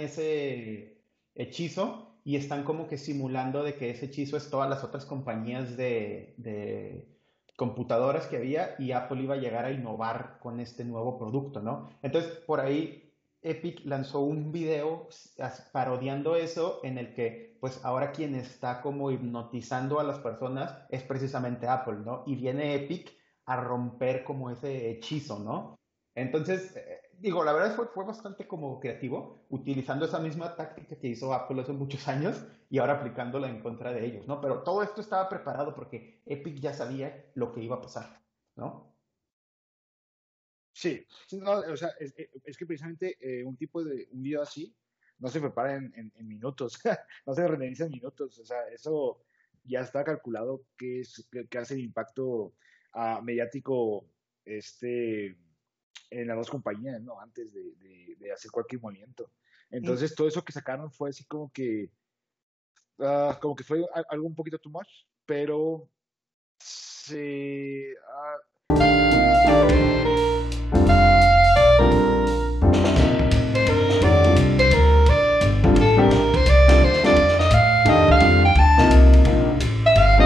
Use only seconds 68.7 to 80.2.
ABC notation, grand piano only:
X:1
M:3/4
L:1/8
Q:"Swing" 1/4=171
K:Bb
V:1 name="Grand piano"
[E,A,DG]2 [C,F,B,E] z [E,A,DG]2- | [E,A,DG] z4 [D,G,CF]- | [D,G,CF]2 z3 [D,G,CF]- | [D,G,CF]2 z2 [D,G,CF]2 |
[C,F,EB]4- [C,F,EB] z | [E,_A,_D_G] [=D,=G,CF]4 z | z3 [D,G,CF] z [D,G,CG] | z3 [D,G,CF] z [D,G,CF] |
z4 [E,A,DG]2 | [D,G,CF] z2 [C,F,B,E]3 | [C,F,B,E] z4 [D,G,CF] |]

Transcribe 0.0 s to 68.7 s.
ese hechizo y están como que simulando de que ese hechizo es todas las otras compañías de computadoras que había y Apple iba a llegar a innovar con este nuevo producto, ¿no? Entonces, por ahí Epic lanzó un video parodiando eso en el que pues ahora quien está como hipnotizando a las personas es precisamente Apple, ¿no? Y viene Epic a romper como ese hechizo, ¿no? Entonces, eh, digo, la verdad fue, fue bastante como creativo, utilizando esa misma táctica que hizo Apple hace muchos años y ahora aplicándola en contra de ellos, ¿no? Pero todo esto estaba preparado porque Epic ya sabía lo que iba a pasar, ¿no? Sí, o sea, es, que precisamente eh, un tipo de un video así no se prepara en, en, minutos, no se renderiza en minutos, o sea, eso ya está calculado que es que, hace el impacto uh, mediático este en las dos compañías, ¿no? Antes de, de, hacer cualquier movimiento. Entonces, todo eso que sacaron fue así como que, uh, como que fue algo un poquito too much, pero se, uh,